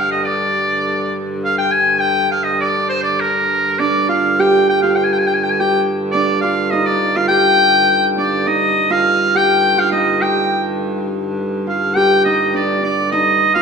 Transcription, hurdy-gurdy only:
Already playing: G2 D3
3.79 G2 D3
8.45 G2 D3
13.13 G2 D3

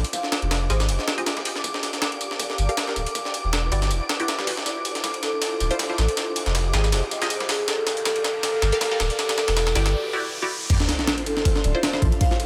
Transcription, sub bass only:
0.42 F1
0.70 G#1
0.88 F1
2.58 G1
2.96 D1
3.44 E1
3.72 G1
3.91 E1
5.61 D1
5.98 A1
6.46 F1
6.74 G#1
6.92 F1
8.62 G1
9.00 D1
9.48 E1
9.76 G1
11.64 D1
12.02 A1

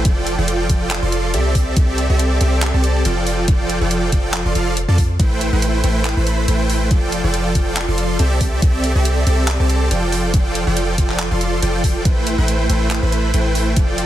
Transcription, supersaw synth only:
0.05 F3
0.38 F3 F4 A4 D5 G5
0.69 F3 F4 D5 G5
1.02 F3 F4 A4 D5 C6
1.34 C4 G4 A4 D5 E5
1.77 C4 G4 A4 D5 E5
2.10 C4 G4 A4 D5 E5
2.41 C4 G4 A4 D5 E5
2.74 C4 G4 A4 D5 A5
3.05 F3 F4 A4 D5 G5
3.48 F3 F4 A4 D5
3.81 F3 F4 A4 D5 G5
4.12 A4 D5 G5
4.46 F3 F4 A4 D5 C6
4.55 F3 F4 A4 D5 F5
4.88 F3 F4 A4 D5 A5
5.20 A3 E4 B4 C5 G5
5.53 A3 E4 B4 C5 G5
5.84 A3 E4 B4 C5 G5
6.17 A3 E4 B4 C5 B5
6.48 A3 E4 B4 C5 G5
6.91 F3 F4 A4 D5
7.24 F3 F4 A4 D5 G5
7.55 F3 F4 A4 D5 G5
7.88 F3 F4 A4 D5 C6
8.19 C4 G4 A4 D5 E5
8.62 C4 E5
8.95 C4 G4 A4 D5 E5
9.27 C4 G4 A4 D5 E5
9.60 C4 G4 A4 D5 A5
9.91 F3 F4 A4 D5 G5
10.67 F3 F4 A4 D5 G5
10.98 F3 F4 A4 D5 G5
11.31 F3 F4 A4 D5 C6
11.62 F3 F4 A4 D5 G5
12.05 A3 E4 B4 C5 G5
12.38 A3 E4 B4 C5 G5
12.69 A3 E4 B4 C5 G5
13.03 A3 E4 B4 C5 B5
13.34 A3 E4 B4 C5 G5
13.77 F3 F4 A4 G5

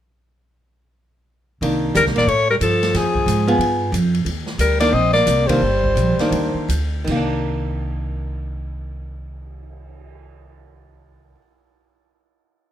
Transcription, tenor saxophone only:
1.94 G3
2.15 A#3
2.28 A3
2.50 G3
2.62 F3
2.97 F3
4.59 G3
4.81 A#3
4.92 C4
5.13 A#3
5.47 G3

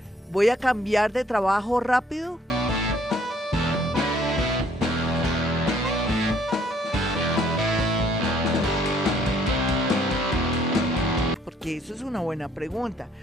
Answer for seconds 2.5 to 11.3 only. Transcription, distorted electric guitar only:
Already playing: B2
2.69 A2
3.53 E2
3.75 E2
3.95 D3
4.38 B2
4.59 E2
4.81 E2
5.23 E2
5.67 B2
6.09 A2
6.94 G2
7.15 E2
7.56 A2
8.20 E2
8.61 G2 D3 G3
9.04 G2 D3 G3
9.26 D3 G3
9.46 C3 G3 C4
9.88 C3 G3 C4
10.09 G3 C4
10.32 E2 B2 E3
10.72 E2 B2 E3
10.95 B2 E3

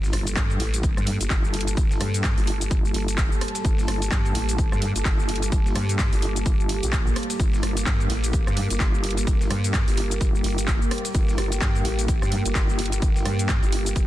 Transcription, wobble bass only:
Already playing: G1
0.13 G1
0.36 G2
0.60 A1
0.97 G2
1.21 G1
1.30 G1
1.77 G1
2.01 G2
2.38 G1
2.71 G1
2.94 G1
3.65 G1
3.88 G1
4.12 G2
4.35 A1
4.72 G2
4.95 G1
5.05 G1
5.52 G1
5.76 G2
6.13 G1
6.46 G1
6.83 A#1
7.40 G1
7.63 G1
7.86 G2
8.10 A1
8.47 G2
8.71 G1
8.80 G1
9.27 G1
9.51 G2
9.88 G1
10.21 G1
10.44 G1
11.15 G1
11.38 G1
11.61 G2
11.85 A1
12.22 G2
12.46 G1
12.55 G1
13.02 G1
13.25 G2
13.63 G1
13.96 F1

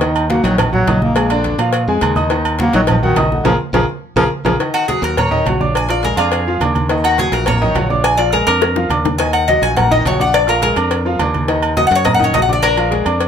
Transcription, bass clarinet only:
0.29 A#3
0.43 F#3
0.58 F3
0.73 F#3
1.02 A#3
2.60 A#3
2.75 F#3
2.90 F3
3.04 D#3
3.32 D3
3.46 F3
3.74 F3
4.17 F3
4.46 F3

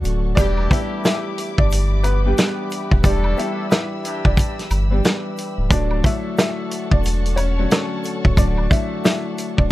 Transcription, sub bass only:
0.04 D1
0.37 E1
1.58 G1
2.92 D#1
3.04 E1
4.25 E1
4.71 G1
5.58 C#1
5.71 D1
6.92 E1
8.25 C#1
8.37 D1
9.58 D1

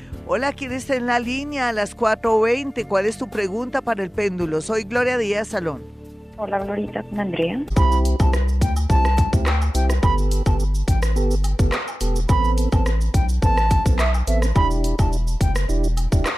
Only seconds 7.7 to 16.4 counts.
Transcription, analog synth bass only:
7.77 C2
8.20 C2
8.61 D2
8.90 C2
9.33 D2
9.75 C2
10.03 G1
10.46 G1
10.88 A1
11.16 G1
11.59 G1
12.01 E1
12.29 A1
12.72 A1
13.14 B1
13.42 A1
13.86 B1
14.27 A1
14.56 E1
14.99 E1
15.41 F#1
15.69 E1
16.12 E1

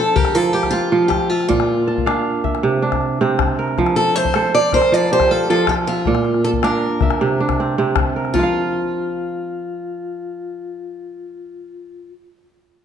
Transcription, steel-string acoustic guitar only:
Already playing: A4
0.16 G4
0.35 A4
0.53 G4
0.71 F4
1.08 G4
1.30 F4
1.48 F4
3.96 A4
4.16 C5
4.55 D5
4.74 C5
4.94 D5
5.13 C5
5.31 A4
5.50 A4
5.69 G4
5.87 F4
6.44 A4
6.64 A#4
8.34 F4

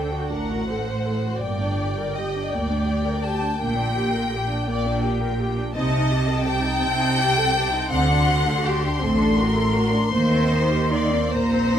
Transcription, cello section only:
Already playing: D3
0.31 A2
1.42 G2
2.52 D2
3.61 A#2
4.69 A#2
5.77 C3
6.84 C3
7.92 D3
9.02 A2
10.14 D#3
11.34 A#2

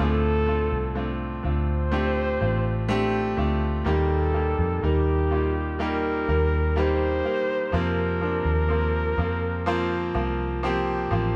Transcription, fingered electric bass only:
0.00 D2
0.72 C2
1.45 D2
2.41 A1
3.38 D2
3.86 D#2
4.59 F2
4.83 D#2
6.29 D#2
7.73 F2
8.45 D#2
9.18 F2
10.15 C2
11.11 A1

